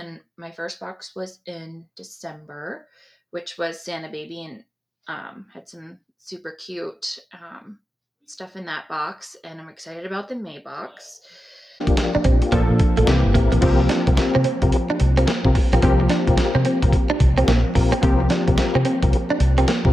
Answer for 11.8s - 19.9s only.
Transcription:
Already playing: synth keys F3 A#3 D4 G4
11.87 tonewheel organ A#3 D4 F4 G4, muted fingered electric bass stroke, kick, closed hi-hat
11.97 tonewheel organ A#3 D4 F4 G4, muted clean electric guitar stroke, snare, closed hi-hat
12.15 clean electric guitar D4, muted fingered electric bass stroke
12.24 fingered electric bass A#1, clean electric guitar C4, kick, closed hi-hat
12.42 tonewheel organ A#3 D4 F4 G4, closed hi-hat
12.52 fingered electric bass A#1, synth keys F3 A#3 D4 A4, clean electric guitar A#3, kick, closed hi-hat
12.70 fingered electric bass A#2
12.79 muted clean electric guitar stroke, kick, closed hi-hat
12.97 fingered electric bass A#1, clean electric guitar A3, tonewheel organ A#3 D4 F4 A4, closed hi-hat
13.07 fingered electric bass C2, synth keys E3 A#3 C4 G4, muted clean electric guitar stroke, snare, closed hi-hat
13.25 fingered electric bass G1
13.34 fingered electric bass A1, clean electric guitar A#3, tonewheel organ C4 E4 G4 A#4, kick, closed hi-hat
13.52 fingered electric bass A#1, clean electric guitar A#3, closed hi-hat
13.61 fingered electric bass C2, synth keys F3 A#3 C4 G4, tonewheel organ C4 F4 G4 A#4, clean electric guitar C4, kick, closed hi-hat, crash
13.80 muted clean electric guitar stroke
13.89 clean electric guitar D4, snare, closed hi-hat
14.07 fingered electric bass C2, tonewheel organ C4 F4 G4 A#4, kick, closed hi-hat
14.17 tonewheel organ C4 F4 G4 A#4, muted clean electric guitar stroke, muted fingered electric bass stroke, snare, closed hi-hat
14.35 fingered electric bass C3, clean electric guitar C4
14.44 clean electric guitar C4, closed hi-hat
14.62 fingered electric bass C2, tonewheel organ C4 F4 G4 A#4, kick, closed hi-hat
14.72 closed hi-hat
14.90 clean electric guitar D4
15.00 fingered electric bass C2, muted clean electric guitar stroke, closed hi-hat
15.17 tonewheel organ C4 F4 G4 A#4, clean electric guitar C4, closed hi-hat
15.27 clean electric guitar A#3, snare, closed hi-hat
15.45 fingered electric bass C3, tonewheel organ C4 F4 G4 A#4, kick
15.55 muted clean electric guitar stroke, kick, open hi-hat
15.72 fingered electric bass A#1, tonewheel organ C4 F4 G4 A#4, clean electric guitar C4, closed hi-hat
15.82 fingered electric bass C2, synth keys F3 A#3 C4 G4, tonewheel organ C4 F4 G4 A#4, clean electric guitar C4, kick, closed hi-hat
16.00 muted clean electric guitar stroke
16.09 clean electric guitar D4, snare, closed hi-hat
16.27 fingered electric bass C2, tonewheel organ C4 F4 G4 A#4, kick, closed hi-hat
16.37 tonewheel organ C4 F4 G4 A#4, muted clean electric guitar stroke, muted fingered electric bass stroke, snare, closed hi-hat
16.55 fingered electric bass C3, clean electric guitar C4
16.65 clean electric guitar C4, closed hi-hat
16.82 fingered electric bass C2, tonewheel organ C4 F4 G4 A#4, kick, closed hi-hat
16.93 kick, closed hi-hat
17.10 clean electric guitar D4
17.20 fingered electric bass C2, muted clean electric guitar stroke, kick, closed hi-hat
17.37 tonewheel organ C4 F4 G4 A#4, clean electric guitar C4, closed hi-hat
17.47 fingered electric bass A#1, clean electric guitar A#3, snare, closed hi-hat
17.75 fingered electric bass A#1, tonewheel organ C4 F4 G4 A#4, muted clean electric guitar stroke, kick, open hi-hat
17.92 clean electric guitar C4, closed hi-hat
18.02 fingered electric bass C2, synth keys F3 A#3 C4 G4, tonewheel organ C4 F4 G4 A#4, clean electric guitar C4, kick, closed hi-hat
18.20 muted clean electric guitar stroke
18.30 clean electric guitar D4, snare, closed hi-hat
18.47 fingered electric bass C2, tonewheel organ C4 F4 G4 A#4, kick, closed hi-hat
18.58 tonewheel organ C4 F4 G4 A#4, muted clean electric guitar stroke, muted fingered electric bass stroke, snare, closed hi-hat
18.75 fingered electric bass C3, clean electric guitar C4
18.85 clean electric guitar C4, closed hi-hat
19.02 fingered electric bass C2, tonewheel organ C4 F4 G4 A#4, kick, closed hi-hat
19.13 closed hi-hat
19.30 clean electric guitar D4
19.40 fingered electric bass C2, muted clean electric guitar stroke, closed hi-hat
19.57 tonewheel organ C4 F4 G4 A#4, clean electric guitar C4, closed hi-hat
19.68 clean electric guitar A#3, snare, closed hi-hat
19.85 fingered electric bass C3, tonewheel organ C4 F4 G4 A#4, kick

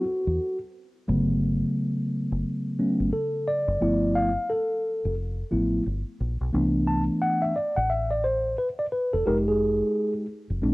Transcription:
Already playing: tine electric piano F#4
0.27 fingered electric bass E2
1.08 fingered electric bass G1, tine electric piano C#3 F#3 A3 B3
2.32 fingered electric bass F#1
2.79 tine electric piano F#3 A3 B3 C#4
3.00 fingered electric bass G1
3.13 tine electric piano A4
3.48 tine electric piano D5
3.68 fingered electric bass F#1
3.81 fingered electric bass G1, tine electric piano F3 A3 B3 E4
4.15 tine electric piano F5
4.50 tine electric piano A4
5.05 fingered electric bass F1
5.51 fingered electric bass A1, tine electric piano F3 A3 B3 E4
5.86 fingered electric bass G1
6.20 fingered electric bass A#1
6.41 fingered electric bass B1
6.53 fingered electric bass C2, tine electric piano E3 A3 B3 D4
6.87 tine electric piano A5
7.22 tine electric piano F#5
7.42 tine electric piano E5
7.56 tine electric piano D5
7.76 fingered electric bass A1, tine electric piano F#5
7.90 tine electric piano E5
8.11 tine electric piano D5
8.24 tine electric piano C5
8.58 tine electric piano B4
8.79 tine electric piano D5
8.92 tine electric piano B4
9.13 fingered electric bass E1, tine electric piano A4
9.26 fingered electric bass F1, tine electric piano G#3 D#4 G4 A#4
9.48 tine electric piano G#4
10.50 fingered electric bass F1
10.62 fingered electric bass A#1, tine electric piano G#3 C4 D4

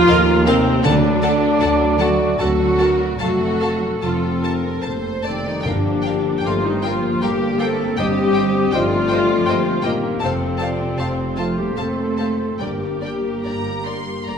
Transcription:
Already playing: grand piano D#2 A#3 F4 A#4, harp D#3 F3 A#4, cello section F3, french horn section A#3, clarinet F4, viola section F4, cor anglais C5
0.08 double bass section D#2, grand piano A3, violin section A#4 D#5 F5, cor anglais A#4
0.29 grand piano A#3
0.45 cello section C3, french horn section D#3, viola section C4, clarinet C4, harp A#4, violin section A#4 D#5 F5, grand piano A#4
0.66 grand piano A#3
0.84 double bass section D2, grand piano D2, harp D3, cello section D3, timpani D3, french horn section F#3, clarinet D4, viola section D4, violin section A4 F#5 A5, cor anglais D5
1.04 grand piano D4
1.22 harp A3, grand piano A4, violin section A4 F#5 A5
1.42 grand piano D4
1.60 double bass section D2, grand piano F#4, harp F#4, violin section A4 F#5 A5
1.80 grand piano D4
1.99 cello section F#3, french horn section A3, viola section F#4, clarinet F#4, violin section A4 F#5 A5, grand piano A4, harp D5
2.20 grand piano D4
2.39 double bass section D2, cello section F#3, french horn section F#3, grand piano C4, viola section F#4, clarinet F#4, violin section A4 F#5 A5, cor anglais A4
2.60 grand piano D4
2.79 grand piano F#4, violin section A4 F#5 A5, cor anglais A#4, harp D5
3.00 grand piano D4
3.20 double bass section F1, cello section F#3, french horn section A3, viola section F#4, clarinet F#4, violin section A4 F5 A5, cor anglais A4
3.40 grand piano C4
3.60 harp C4, grand piano A4, violin section A4 F5 A5
3.81 grand piano C4
4.02 double bass section F1, cello section F3, french horn section C4, grand piano F4, viola section F4, clarinet F4, violin section A4 A5
4.22 grand piano C4
4.42 violin section A#4 A5, grand piano C5, harp C5
4.63 grand piano C4
4.83 double bass section F1, grand piano A#3, harp A4, violin section C5 A5
5.02 grand piano C4
5.23 cello section C3, french horn section D#3, viola section C4, grand piano A4, harp C5, violin section D5 A5
5.27 clarinet C4
5.44 cello section D#3, french horn section G3, grand piano C4, viola section D#4, clarinet D#4
5.62 double bass section G1, grand piano G2, timpani G2, harp G2, cello section D3, french horn section F3, violin section A#4 F5 G5
5.67 viola section D4, clarinet D4
5.84 grand piano A#3
6.02 harp G3, grand piano G4, violin section G5
6.06 violin section A#4 F5
6.24 grand piano A#3
6.40 violin section G5
6.44 double bass section G1, cello section F3, french horn section A3, harp F4, viola section F4, grand piano F4, clarinet F4, violin section A#4 F5, cor anglais C5
6.63 cello section D#3, french horn section G3, grand piano A#3, viola section D#4, clarinet D#4
6.82 cello section F3, french horn section A#3, clarinet F4, viola section F4, grand piano G4, harp D5, violin section F5 G5
6.87 violin section A#4
7.03 grand piano A#3
7.21 double bass section G1, cello section G3, grand piano A3, french horn section A#3, viola section G4, harp G4, clarinet G4, cor anglais A#4, violin section A#4 F5 G5
7.42 grand piano A#3
7.59 cello section A3, french horn section C4, grand piano G4, viola section A4, clarinet A4, violin section A#4 F5 G5
7.80 grand piano A#3
7.97 double bass section G1, timpani G2, harp G2, grand piano G2, cello section G3, french horn section C4, viola section G4, clarinet G4, violin section C5 D#5 G5, cor anglais D#5
8.19 grand piano C4
8.33 grand piano G4, violin section C5 D#5 G5
8.55 grand piano C4
8.71 double bass section G1, cello section F3, french horn section A3, harp D#4, grand piano D#4, viola section F4, clarinet F4, violin section C5 D#5 G5, cor anglais D5
8.92 grand piano C4
9.08 grand piano G4, harp C5, violin section C5 G5
9.12 violin section D#5
9.30 grand piano C4
9.45 double bass section G1, grand piano A#3, harp G4, cor anglais C5, violin section C5 D#5 G5
9.66 grand piano C4
9.83 cello section A#2, french horn section D#3, viola section A#3, clarinet A#3, grand piano G4, cor anglais A#4, harp C5, violin section C5 D#5 G5
10.03 grand piano C4
10.20 double bass section F1, harp F2, grand piano F2, cello section C3, french horn section F3, viola section C4, clarinet C4, cor anglais A4, violin section C5 A5
10.24 violin section F5
10.42 grand piano C4
10.59 harp A3, grand piano A4, violin section C5 F5 A5, cor anglais D5
10.79 grand piano C4
10.98 double bass section F1, grand piano F4, violin section C5 F5 A5, cor anglais C5
11.18 grand piano C4
11.36 cello section F3, french horn section A3, viola section F4, clarinet F4, grand piano A4, violin section C5 F5 A5, harp C5
11.57 cello section G3, french horn section A#3, grand piano C4, clarinet G4, viola section G4
11.76 double bass section F1, cello section A3, grand piano A#3, french horn section C4, viola section A4, harp A4, clarinet A4, violin section C5 F5 A5
12.00 grand piano C4
12.16 grand piano A4, violin section C5 F5 A5
12.41 grand piano C4
12.59 double bass section G1, harp G2, timpani G2, grand piano G2, cello section G3, french horn section A#3, viola section G4, clarinet G4, violin section A#4 D5 G5, cor anglais A#4
12.83 grand piano A#3
13.02 harp G3, grand piano G4, violin section A#4 D5 G5
13.25 grand piano A#3
13.44 double bass section G1, harp D4, grand piano D4, violin section A#4 D5 A#5
13.66 grand piano A#3
13.86 harp A#3, grand piano G4, violin section A#4 D5 C6
14.08 grand piano A#3
14.27 double bass section G1, grand piano A3, harp G4, violin section A#4 D5 A#5

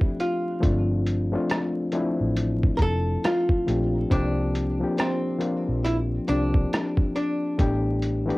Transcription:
Already playing: reed electric piano F3 A3 C4 D4 G4 A4, hollow-body jazz guitar E4
0.01 kick
0.20 hollow-body jazz guitar F4, closed hi-hat
0.60 fingered electric bass G1, reed electric piano F3 A3 C4 D4 F4, kick, closed hi-hat
1.07 closed hi-hat
1.32 reed electric piano F3 A3 C4 D4 F4
1.50 cross-stick, closed hi-hat
1.92 reed electric piano F3 A3 C4 D4 E4, closed hi-hat
2.21 fingered electric bass A1
2.37 closed hi-hat
2.63 kick
2.77 fingered electric bass F1, hollow-body jazz guitar A#4, kick, closed hi-hat
2.82 hollow-body jazz guitar A4
3.24 hollow-body jazz guitar F4, cross-stick, closed hi-hat
3.49 kick
3.66 fingered electric bass A#1, reed electric piano F3 A3 C4 D4 G4, closed hi-hat
4.10 fingered electric bass C2, reed electric piano F3 A#3 C4 D4 G4, hollow-body jazz guitar D4, kick, closed hi-hat
4.55 closed hi-hat
4.80 reed electric piano F3 A#3 C4 D4 G4
4.98 hollow-body jazz guitar C4, cross-stick, closed hi-hat
5.38 reed electric piano F3 A#3 C4 D4 F4, closed hi-hat
5.69 fingered electric bass A#1
5.84 hollow-body jazz guitar E4, closed hi-hat
6.28 fingered electric bass C2, reed electric piano F3 A#3 C4 D4 G4, hollow-body jazz guitar D4, closed hi-hat
6.54 kick
6.73 cross-stick, closed hi-hat
6.97 kick
7.16 hollow-body jazz guitar D4, closed hi-hat
7.58 fingered electric bass A1, reed electric piano E3 A3 B3 D4 G4, kick, closed hi-hat
8.02 closed hi-hat
8.26 reed electric piano E3 A3 B3 D4 G4
8.30 closed hi-hat

